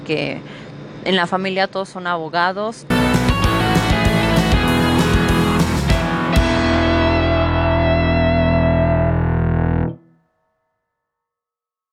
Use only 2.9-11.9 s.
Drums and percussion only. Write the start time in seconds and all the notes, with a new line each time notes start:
3.13 snare, open hi-hat
3.29 kick
3.44 kick, open hi-hat
3.75 snare, open hi-hat
3.90 kick
4.05 kick, open hi-hat
4.36 snare, open hi-hat
4.52 kick
4.67 open hi-hat
4.98 snare, open hi-hat
5.14 kick
5.28 kick, open hi-hat
5.59 snare, open hi-hat
5.76 snare
5.90 kick, snare
6.36 kick, crash